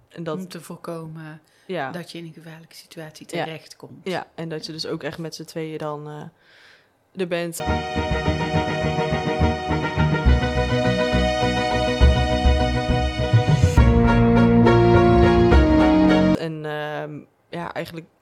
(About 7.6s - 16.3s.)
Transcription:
7.60 10.23 A#3 soft
7.60 10.23 F#4 soft
7.60 10.22 D#5 soft
7.60 10.22 F#5 soft
7.67 7.74 D#2 soft
7.67 7.73 D#3 soft
7.67 7.75 A#4 soft
7.96 8.03 D#2 soft
7.96 8.02 D#3 soft
7.96 8.03 A#4 soft
8.11 8.16 D#3 soft
8.11 8.18 A#4 soft
8.11 taiko soft
8.25 8.32 D#2 soft
8.25 8.31 D#3 soft
8.25 8.31 A#4 soft
8.39 8.45 D#3 soft
8.39 8.45 A#4 soft
8.53 8.60 D#2 soft
8.53 8.59 D#3 soft
8.53 8.60 A#4 medium
8.67 8.73 D#3 soft
8.67 8.76 A#4 soft
8.82 8.88 D#2 soft
8.82 8.88 D#3 soft
8.82 8.90 A#4 soft
8.96 9.02 D#3 medium
8.96 9.05 A#4 soft
9.12 9.18 D#2 soft
9.12 9.17 D#3 soft
9.12 9.18 A#4 soft
9.25 9.31 D#3 soft
9.25 9.34 A#4 soft
9.39 9.46 D#2 medium
9.39 9.45 D#3 medium
9.39 9.48 A#4 medium
9.69 9.75 D#2 soft
9.69 9.75 D#3 soft
9.69 9.77 A#4 soft
9.82 9.88 D#3 medium
9.82 9.90 A#4 medium
9.97 10.03 D#2 soft
9.97 10.03 D#3 soft
9.97 10.05 A#4 soft
10.11 10.17 D#3 soft
10.11 10.20 A#4 medium
10.25 10.32 B1 medium
10.25 10.31 B2 medium
10.25 13.44 B3 medium
10.25 13.44 D#4 medium
10.25 10.34 B4 medium
10.25 13.54 D#5 medium
10.25 13.53 F#5 medium
10.25 taiko medium
10.41 10.46 B2 soft
10.41 10.48 B4 soft
10.55 10.61 B1 soft
10.55 10.61 B2 soft
10.55 10.62 B4 soft
10.70 10.75 B2 medium
10.70 10.76 B4 medium
10.84 10.90 B1 soft
10.84 10.90 B2 soft
10.84 10.90 B4 medium
10.99 11.05 B2 soft
10.99 11.05 B4 soft
11.12 11.20 B1 medium
11.12 11.19 B2 medium
11.12 11.18 B4 medium
11.42 11.49 B1 soft
11.42 11.49 B2 soft
11.42 11.48 B4 soft
11.56 11.63 B2 medium
11.56 11.62 B4 medium
11.70 11.78 B1 soft
11.70 11.78 B2 soft
11.70 11.76 B4 soft
11.86 11.93 B2 soft
11.86 11.92 B4 soft
12.01 12.07 B1 soft
12.01 12.07 B2 medium
12.01 12.07 B4 soft
12.01 taiko medium
12.01 reverse cymbal soft
12.15 12.21 B2 soft
12.15 12.21 B4 soft
12.30 12.37 B1 soft
12.30 12.36 B2 soft
12.30 12.36 B4 soft
12.44 12.51 B2 soft
12.44 12.51 B4 soft
12.44 taiko medium
12.60 12.65 B1 soft
12.60 12.66 B2 soft
12.60 12.66 B4 soft
12.74 12.80 B2 soft
12.74 12.80 B4 soft
12.89 12.95 B1 soft
12.89 12.95 B2 soft
12.89 12.96 B4 soft
12.89 taiko medium
13.18 13.24 B1 soft
13.18 13.24 B2 soft
13.18 13.26 B4 soft
13.33 13.39 B2 soft
13.33 13.40 B4 soft
13.33 taiko low-mid medium
13.47 13.54 B1 soft
13.47 13.53 B2 soft
13.47 13.55 B4 soft
13.47 taiko mid medium
13.62 13.68 B2 soft
13.62 13.69 B4 soft
13.62 taiko low medium
13.77 14.56 A#1 medium
13.77 14.55 A#2 medium
13.77 14.62 A#3 medium
13.77 13.85 A#4 medium
13.77 13.87 C#5 medium
13.77 taiko loud
13.77 impact medium
14.07 14.15 A#4 medium
14.07 14.17 C#5 medium
14.36 14.44 A#4 medium
14.36 14.46 C#5 medium
14.65 15.43 A#1 medium
14.65 15.42 A#2 medium
14.65 15.52 F4 loud
14.65 14.92 A#4 medium
14.65 14.75 A#4 medium
14.65 14.74 C#5 medium
14.94 15.03 A#4 medium
14.94 15.24 C#5 medium
14.94 15.04 C#5 medium
14.94 taiko low medium
15.09 taiko medium
15.23 15.52 G#4 medium
15.23 15.31 A#4 medium
15.23 15.33 C#5 medium
15.23 taiko low medium
15.37 taiko low soft
15.52 16.29 F#1 medium
15.52 16.28 F#2 medium
15.52 16.35 D#4 loud
15.52 15.60 A#4 medium
15.52 15.82 A#4 medium
15.52 15.61 C#5 medium
15.52 15.61 F#5 medium
15.52 taiko loud
15.79 16.10 G#4 medium
15.79 15.89 A#4 medium
15.79 15.87 C#5 medium
15.79 15.88 F#5 medium
16.09 16.35 A#4 medium
16.09 16.18 A#4 medium
16.09 16.18 C#5 medium
16.09 16.17 F#5 medium

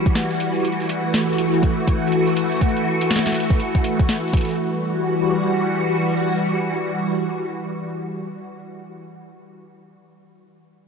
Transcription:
0.00 4.54 E3 medium
0.00 0.61 G3 medium
0.00 0.60 F#4 medium
0.06 kick loud
0.06 closed hi-hat soft
0.15 snare loud
0.15 closed hi-hat medium
0.31 closed hi-hat soft
0.40 closed hi-hat medium
0.55 closed hi-hat soft
0.60 closed hi-hat soft
0.65 4.54 A3 medium
0.65 4.54 F#4 medium
0.65 closed hi-hat medium
0.72 closed hi-hat soft
0.80 closed hi-hat soft
0.82 closed hi-hat soft
0.84 closed hi-hat soft
0.85 closed hi-hat soft
0.87 closed hi-hat soft
0.89 closed hi-hat medium
1.14 snare loud
1.14 closed hi-hat medium
1.29 closed hi-hat soft
1.38 closed hi-hat medium
1.54 closed hi-hat soft
1.63 kick medium
1.63 closed hi-hat medium
1.88 kick loud
1.88 closed hi-hat medium
2.07 closed hi-hat soft
2.12 closed hi-hat medium
2.27 closed hi-hat soft
2.37 closed hi-hat medium
2.52 closed hi-hat soft
2.57 closed hi-hat soft
2.61 kick medium
2.61 closed hi-hat medium
2.69 closed hi-hat soft
2.77 closed hi-hat soft
3.01 closed hi-hat medium
3.11 snare loud
3.11 closed hi-hat medium
3.16 snare medium
3.19 snare medium
3.26 snare medium
3.26 snare soft
3.26 closed hi-hat soft
3.32 snare soft
3.32 closed hi-hat medium
3.40 closed hi-hat medium
3.43 closed hi-hat medium
3.50 kick loud
3.50 closed hi-hat soft
3.60 closed hi-hat medium
3.75 kick medium
3.75 closed hi-hat soft
3.84 closed hi-hat medium
3.99 kick loud
3.99 closed hi-hat soft
4.09 snare loud
4.09 closed hi-hat medium
4.24 closed hi-hat soft
4.30 kick loud
4.30 closed hi-hat soft
4.33 closed hi-hat medium
4.37 closed hi-hat medium
4.37 closed hi-hat soft
4.41 closed hi-hat medium
4.45 closed hi-hat soft
4.49 closed hi-hat soft
4.51 closed hi-hat soft
4.53 closed hi-hat soft
4.56 8.51 E3 medium
4.56 8.51 G3 medium
4.56 8.51 F#4 medium
4.56 closed hi-hat soft

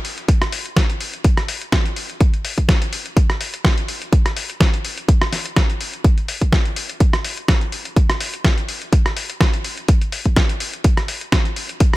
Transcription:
0.05 open hi-hat medium
0.18 closed hi-hat soft
0.28 kick loud
0.28 closed hi-hat medium
0.42 cross-stick medium
0.42 closed hi-hat soft
0.52 open hi-hat loud
0.66 closed hi-hat soft
0.77 kick loud
0.77 snare loud
0.77 closed hi-hat medium
0.90 closed hi-hat soft
1.01 open hi-hat medium
1.14 closed hi-hat soft
1.24 kick loud
1.24 closed hi-hat medium
1.37 cross-stick medium
1.37 closed hi-hat soft
1.48 open hi-hat loud
1.62 closed hi-hat soft
1.72 kick loud
1.72 cross-stick medium
1.72 snare loud
1.72 closed hi-hat medium
1.85 closed hi-hat soft
1.96 open hi-hat medium
2.10 closed hi-hat soft
2.21 kick loud
2.21 closed hi-hat medium
2.34 closed hi-hat soft
2.45 open hi-hat loud
2.58 kick medium
2.58 closed hi-hat soft
2.69 kick loud
2.69 snare loud
2.69 closed hi-hat medium
2.82 closed hi-hat soft
2.93 open hi-hat medium
3.06 closed hi-hat soft
3.17 kick loud
3.17 closed hi-hat medium
3.30 cross-stick medium
3.30 closed hi-hat soft
3.41 open hi-hat loud
3.54 closed hi-hat soft
3.65 kick loud
3.65 cross-stick medium
3.65 snare loud
3.65 closed hi-hat medium
3.78 closed hi-hat soft
3.88 open hi-hat loud
4.02 closed hi-hat soft
4.13 kick loud
4.13 closed hi-hat medium
4.26 cross-stick medium
4.26 closed hi-hat soft
4.36 open hi-hat loud
4.50 closed hi-hat soft
4.61 kick loud
4.61 snare loud
4.61 closed hi-hat medium
4.74 closed hi-hat soft
4.85 open hi-hat medium
4.98 closed hi-hat soft
5.09 kick loud
5.09 closed hi-hat medium
5.22 cross-stick medium
5.22 closed hi-hat soft
5.33 snare soft
5.33 open hi-hat loud
5.46 closed hi-hat soft
5.56 kick loud
5.56 cross-stick medium
5.56 snare loud
5.56 closed hi-hat medium
5.70 closed hi-hat soft
5.81 open hi-hat medium
5.94 closed hi-hat soft
6.04 kick loud
6.04 closed hi-hat medium
6.18 closed hi-hat soft
6.28 open hi-hat loud
6.42 kick medium
6.42 closed hi-hat soft
6.52 kick loud
6.52 snare loud
6.52 closed hi-hat medium
6.65 closed hi-hat soft
6.76 open hi-hat medium
6.89 closed hi-hat soft
7.00 kick loud
7.00 closed hi-hat medium
7.13 cross-stick medium
7.13 closed hi-hat soft
7.24 open hi-hat loud
7.37 closed hi-hat soft
7.48 kick loud
7.48 cross-stick medium
7.48 snare loud
7.48 closed hi-hat medium
7.61 closed hi-hat soft
7.72 open hi-hat medium
7.85 closed hi-hat soft
7.96 kick loud
7.96 closed hi-hat medium
8.10 cross-stick medium
8.10 closed hi-hat soft
8.20 open hi-hat loud
8.34 closed hi-hat soft
8.44 kick loud
8.44 snare loud
8.44 closed hi-hat medium
8.58 closed hi-hat soft
8.69 open hi-hat medium
8.82 closed hi-hat soft
8.93 kick loud
8.93 closed hi-hat medium
9.06 cross-stick medium
9.06 closed hi-hat soft
9.17 open hi-hat loud
9.30 closed hi-hat soft
9.41 kick loud
9.41 cross-stick medium
9.41 snare loud
9.41 closed hi-hat medium
9.54 closed hi-hat soft
9.64 open hi-hat medium
9.78 closed hi-hat soft
9.88 kick loud
9.88 closed hi-hat medium
10.01 closed hi-hat soft
10.12 open hi-hat loud
10.25 kick medium
10.25 closed hi-hat soft
10.36 kick loud
10.36 snare loud
10.36 closed hi-hat medium
10.49 closed hi-hat soft
10.60 open hi-hat medium
10.73 closed hi-hat soft
10.84 kick loud
10.84 closed hi-hat medium
10.97 cross-stick medium
10.97 closed hi-hat soft
11.08 open hi-hat loud
11.21 closed hi-hat soft
11.32 kick loud
11.32 cross-stick medium
11.32 snare loud
11.32 closed hi-hat medium
11.45 closed hi-hat soft
11.56 open hi-hat medium
11.69 closed hi-hat soft
11.80 kick loud
11.80 closed hi-hat loud

